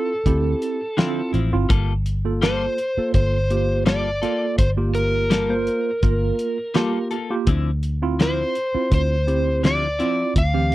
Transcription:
Already playing: tine electric piano C4 E4 F4, electric slide guitar A4
0.26 fingered electric bass D2, tine electric piano C4 E4 G4, kick, closed hi-hat
0.62 closed hi-hat
0.97 clean electric guitar D3 F3 C4 E4, tine electric piano C4 E4 F4, snare, closed hi-hat
1.33 fingered electric bass A1, clean electric guitar F3 C4 E4, closed hi-hat
1.53 fingered electric bass G1, tine electric piano C4 E4 F4
1.69 fingered electric bass G1, clean electric guitar G3 A#3 F4 A4, kick, closed hi-hat
2.06 closed hi-hat
2.25 tine electric piano A#3 F4 A4
2.42 clean electric guitar G3 A#3 F4 A4, electric slide guitar C5, snare, closed hi-hat
2.78 closed hi-hat
2.97 tine electric piano A#3 F4 A4, muted fingered electric bass stroke
3.14 fingered electric bass G1, electric slide guitar C5, kick, closed hi-hat
3.50 tine electric piano A#3 F4 G4, closed hi-hat
3.86 clean electric guitar G3 A#3 F4 A4, electric slide guitar D5, snare, closed hi-hat
4.22 tine electric piano A#3 F4 A4, clean electric guitar A#3 F4 A4, closed hi-hat
4.58 fingered electric bass G1, electric slide guitar C5, kick, closed hi-hat
4.77 tine electric piano A#3 F4 G4
4.95 electric slide guitar A#4, closed hi-hat
5.30 clean electric guitar G3 A#3 F4 A4, snare, closed hi-hat
5.49 tine electric piano A#3 F4 C5
5.67 closed hi-hat
6.03 fingered electric bass G1, tine electric piano A#3 F4 A#4, kick, closed hi-hat
6.39 closed hi-hat
6.74 clean electric guitar G3 A#3 F4 A4, tine electric piano A#3 F4 G4, snare, closed hi-hat
7.11 clean electric guitar A#3 F4 A4, closed hi-hat
7.30 tine electric piano A#3 F4 G4
7.47 fingered electric bass D2, clean electric guitar D3 F3 C4 E4, kick, closed hi-hat
7.83 closed hi-hat
8.02 tine electric piano C4 E4 F4
8.19 clean electric guitar D3 F3 C4 E4, electric slide guitar C5, snare, closed hi-hat
8.55 closed hi-hat
8.74 tine electric piano C4 E4 F4, muted fingered electric bass stroke
8.92 fingered electric bass D2, electric slide guitar C5, kick, closed hi-hat
9.27 tine electric piano C4 E4 G4, closed hi-hat
9.63 clean electric guitar D3 F3 C4 E4, electric slide guitar D5, snare, closed hi-hat
9.99 clean electric guitar F3 C4 E4, tine electric piano C4 E4 F4, closed hi-hat
10.36 fingered electric bass D2, electric slide guitar F5, kick, closed hi-hat
10.54 tine electric piano E3 C4 G4

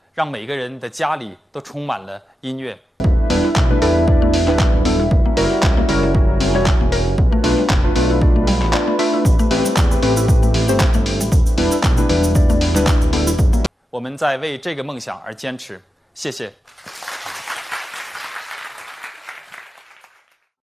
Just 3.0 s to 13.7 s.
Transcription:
Already playing: analog synth pad E4, ambient pad A4 E5 B5
3.04 analog synth bass E1, analog synth pad G3 B3 D4 B4, ambient pad E4, kick
3.30 analog synth bass E1, synth keys G3 D4 E4 B4, synth arpeggio sound B3, ambient pad B4, open hi-hat
3.45 synth arpeggio sound E4
3.56 analog synth bass B1, kick, clap
3.70 synth keys G3 D4 E4 B4, synth arpeggio sound A3
3.81 analog synth bass E1, synth keys G3 D4 E4 B4, synth arpeggio sound A4, open hi-hat
4.07 synth keys G3 D4 E4 D5, kick
4.22 synth arpeggio sound A3
4.34 open hi-hat
4.48 analog synth bass D1, synth keys G3 D4 E4 B4, synth arpeggio sound G3, clap
4.59 kick, clap
4.74 analog synth bass D1
4.85 synth keys G3 D4 E4 A4, synth arpeggio sound B3, open hi-hat
5.00 analog synth bass E1, synth arpeggio sound E4
5.11 analog synth bass F#1, analog synth pad C#4 F#4 A#4, ambient pad F#4, kick
5.26 synth arpeggio sound A#3, ambient pad C#5
5.37 analog synth bass F#1, synth keys G3 E4 F#4 A#4, synth arpeggio sound A#4, open hi-hat
5.63 analog synth bass C#2, kick, clap
5.77 synth keys G3 E4 F#4 A#4, synth arpeggio sound A#3
5.88 analog synth bass F#1, synth keys G3 E4 F#4 A#4, open hi-hat
5.97 ambient pad G#5
6.03 synth arpeggio sound G3
6.14 synth keys G3 E4 F#4 A#4, kick
6.40 synth arpeggio sound C4, open hi-hat
6.55 analog synth bass E1, synth keys G3 E4 F#4 C#5, synth arpeggio sound E4
6.66 kick, clap
6.81 analog synth bass E1, synth arpeggio sound A#3
6.92 synth arpeggio sound A#4, open hi-hat
7.07 analog synth bass F#1
7.18 analog synth bass B1, analog synth pad A3 B3 D4 F4 B4, ambient pad B4, kick
7.32 synth arpeggio sound A3
7.43 analog synth bass B1, synth keys A3 D4 F4 B4, open hi-hat
7.58 synth arpeggio sound G3
7.68 analog synth bass F1, ambient pad B5, kick, clap
7.84 synth keys A3 D4 F4 B4
7.95 analog synth bass B1, synth keys A3 D4 F4 B4, synth arpeggio sound B3, open hi-hat
8.10 synth arpeggio sound E4
8.21 synth keys A3 D4 F4 D5, kick
8.36 synth arpeggio sound A3
8.47 synth arpeggio sound G3, open hi-hat
8.62 analog synth bass A1, clap
8.73 synth keys A3 D4 F4 D5, clap
8.88 synth arpeggio sound A3
8.99 synth keys A3 D4 F4 E5, open hi-hat
9.14 synth arpeggio sound E4
9.25 analog synth bass A1, analog synth pad C4 E4 G4, ambient pad A4, kick, shaker
9.39 synth arpeggio sound A3, shaker
9.50 analog synth bass A1, synth keys A3 C4 G4 B4, open hi-hat
9.63 synth arpeggio sound G3, ambient pad E5, shaker
9.77 analog synth bass E2, kick, clap, shaker
9.91 synth keys A3 C4 G4 B4, shaker
10.02 analog synth bass A1, synth keys A3 C4 G4 B4, synth arpeggio sound C4, open hi-hat
10.17 synth arpeggio sound E4, shaker
10.28 synth keys A3 C4 G4 B4, kick, shaker
10.43 synth arpeggio sound A3, shaker
10.54 synth arpeggio sound E3, open hi-hat
10.68 analog synth bass G1, synth keys A3 C4 G4 C5, shaker
10.79 kick, clap, shaker
10.94 analog synth bass G1, synth arpeggio sound A3, shaker
11.06 open hi-hat
11.20 analog synth bass A1, synth arpeggio sound G3, shaker
11.32 analog synth bass E1, analog synth pad G3 B3 D4 E4 B4, ambient pad E4, kick, shaker
11.46 shaker
11.57 analog synth bass E1, synth keys G3 D4 E4 B4, synth arpeggio sound B3, open hi-hat
11.71 synth arpeggio sound E4, ambient pad B4, shaker
11.83 analog synth bass B1, kick, clap, shaker
11.97 synth keys G3 D4 E4 B4, synth arpeggio sound A3, shaker
12.09 analog synth bass E1, synth arpeggio sound E3, synth keys G3 D4 E4 B4, open hi-hat
12.24 shaker
12.35 synth keys G3 D4 E4 D5, kick, shaker
12.49 synth arpeggio sound A3, shaker
12.61 open hi-hat
12.75 analog synth bass D1, synth keys G3 D4 E4 B4, synth arpeggio sound G3, clap, shaker
12.87 kick, clap, shaker
13.01 analog synth bass D1, shaker
13.12 synth keys G3 D4 E4 A4, synth arpeggio sound B3, open hi-hat
13.27 analog synth bass E1, synth arpeggio sound E4, shaker
13.39 analog synth bass F#1, analog synth pad C#4 F#4 A#4, ambient pad F#4, kick, shaker
13.53 synth arpeggio sound A#3, ambient pad C#5, shaker

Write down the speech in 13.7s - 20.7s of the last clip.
我们在为这个梦想而坚持。谢谢。